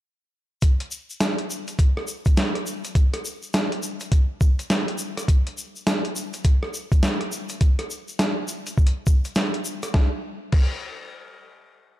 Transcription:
0.62 kick loud
0.62 closed hi-hat medium
0.62 shaker soft
0.80 closed hi-hat medium
0.91 shaker loud
1.10 shaker medium
1.20 snare loud
1.20 closed hi-hat medium
1.20 shaker soft
1.38 closed hi-hat soft
1.50 shaker loud
1.67 closed hi-hat soft
1.67 shaker medium
1.79 kick loud
1.79 closed hi-hat medium
1.79 shaker soft
1.97 cross-stick medium
2.07 shaker medium
2.25 kick loud
2.25 closed hi-hat soft
2.25 shaker medium
2.37 snare loud
2.37 closed hi-hat medium
2.37 shaker soft
2.55 cross-stick soft
2.55 closed hi-hat soft
2.66 shaker loud
2.84 closed hi-hat medium
2.84 shaker soft
2.95 kick loud
2.95 closed hi-hat medium
2.95 shaker soft
3.14 cross-stick medium
3.14 closed hi-hat medium
3.25 shaker loud
3.42 shaker medium
3.53 snare loud
3.53 closed hi-hat medium
3.53 shaker soft
3.72 closed hi-hat soft
3.83 shaker medium
4.00 closed hi-hat soft
4.00 shaker medium
4.12 kick loud
4.12 closed hi-hat medium
4.12 shaker soft
4.41 kick loud
4.41 shaker medium
4.59 closed hi-hat soft
4.59 shaker medium
4.70 snare loud
4.70 closed hi-hat medium
4.70 shaker soft
4.88 closed hi-hat soft
4.98 shaker loud
5.17 cross-stick medium
5.17 closed hi-hat medium
5.17 shaker medium
5.28 kick loud
5.28 closed hi-hat medium
5.28 shaker soft
5.47 closed hi-hat medium
5.58 shaker loud
5.76 shaker medium
5.87 snare loud
5.87 closed hi-hat medium
5.87 shaker soft
6.05 closed hi-hat soft
6.16 shaker loud
6.33 closed hi-hat soft
6.33 shaker medium
6.44 kick loud
6.44 closed hi-hat medium
6.44 shaker soft
6.63 cross-stick medium
6.74 shaker medium
6.92 kick loud
6.92 closed hi-hat soft
6.92 shaker medium
7.03 snare loud
7.03 closed hi-hat medium
7.03 shaker soft
7.21 cross-stick soft
7.21 closed hi-hat soft
7.32 shaker loud
7.49 closed hi-hat medium
7.49 shaker medium
7.61 kick loud
7.61 closed hi-hat medium
7.61 shaker soft
7.79 cross-stick medium
7.79 closed hi-hat medium
7.90 shaker loud
8.08 shaker medium
8.19 snare loud
8.19 closed hi-hat medium
8.19 shaker soft
8.48 shaker medium
8.67 closed hi-hat soft
8.67 shaker medium
8.78 kick loud
8.78 shaker soft
8.87 closed hi-hat medium
9.07 kick loud
9.07 shaker loud
9.25 closed hi-hat soft
9.25 shaker medium
9.35 snare loud
9.35 closed hi-hat medium
9.35 shaker soft
9.54 closed hi-hat soft
9.65 shaker loud
9.83 cross-stick medium
9.83 closed hi-hat medium
9.83 shaker medium
9.94 kick loud
9.94 snare medium
10.52 kick loud
10.52 crash medium

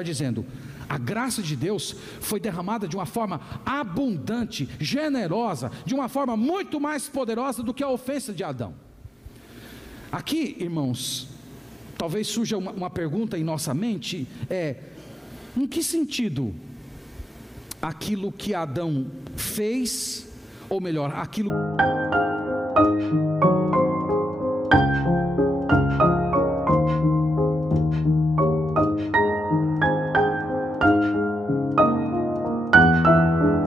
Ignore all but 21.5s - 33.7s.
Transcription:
21.50 22.75 G#2 soft
21.50 21.69 D#3 soft
21.50 22.01 G#3 soft
21.50 22.77 D#5 soft
21.50 21.78 F5 soft
21.50 22.76 D#6 medium
21.50 21.81 F6 medium
21.79 22.33 C4 soft
21.79 22.11 G5 medium
21.79 22.13 G6 medium
22.12 22.66 G#4 soft
22.12 22.75 F5 soft
22.12 22.78 F6 medium
22.47 22.79 C4 soft
22.76 24.68 G#2 medium
22.76 23.38 D#5 medium
22.76 23.42 D#6 medium
23.11 23.62 D#3 soft
23.42 23.95 F#3 soft
23.42 23.72 C#5 soft
23.42 23.75 C#6 medium
23.73 24.27 C4 soft
23.73 24.05 C5 soft
23.73 24.06 C6 medium
24.09 24.60 G#4 soft
24.40 24.72 C4 soft
24.71 25.66 C#2 medium
24.71 25.65 G5 medium
24.71 25.68 G6 medium
25.06 25.56 F3 soft
25.38 25.66 C#4 soft
25.38 25.66 G#4 soft
25.69 26.66 C#2 medium
25.69 26.00 F5 medium
25.69 26.02 F6 medium
26.00 26.55 F3 soft
26.00 26.32 D#5 medium
26.00 26.34 D#6 medium
26.33 26.65 C#4 soft
26.33 26.65 A#4 soft
26.33 26.65 C#5 soft
26.33 26.67 C#6 medium
26.67 27.68 D#2 soft
26.67 28.36 C5 medium
26.67 28.39 C6 medium
27.03 27.57 D#3 soft
27.37 27.67 C4 soft
27.37 27.68 G#4 soft
27.71 28.75 D#2 soft
28.05 28.63 D#3 soft
28.38 28.73 A#3 soft
28.38 28.74 G4 soft
28.38 28.74 C#5 soft
28.38 28.76 C#6 medium
28.76 30.78 G#2 soft
28.76 29.12 D#5 soft
28.76 29.14 D#6 medium
29.14 29.71 G#3 soft
29.14 29.79 A#5 medium
29.14 29.83 A#6 medium
29.50 30.04 D#3 soft
29.82 30.36 C4 soft
29.82 30.14 G#5 soft
29.82 30.16 G#6 medium
30.15 30.69 G#4 soft
30.15 30.78 G5 medium
30.15 30.81 G6 medium
30.49 30.82 C4 soft
30.81 32.73 G#2 medium
30.81 31.76 F5 medium
30.81 31.80 F6 medium
31.14 31.66 G#3 soft
31.49 32.00 C#3 soft
31.78 32.32 A#3 soft
31.78 32.40 D#5 medium
31.78 32.43 D#6 medium
32.12 32.63 F4 soft
32.45 32.76 A#3 soft
32.73 33.66 E2 medium
32.73 33.05 F#5 medium
32.73 33.07 F#6 loud
33.05 33.60 E3 soft
33.05 33.66 E5 medium
33.05 33.66 E6 medium
33.40 33.66 G#3 soft
33.40 33.66 D4 soft

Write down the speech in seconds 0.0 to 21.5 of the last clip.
dizendo: a graça de Deus foi derramada de uma forma abundante, generosa, de uma forma muito mais poderosa do que a ofensa de Adão. Aqui, irmãos, talvez surja uma, uma pergunta em nossa mente: é, em que sentido aquilo que Adão fez ou melhor, aquilo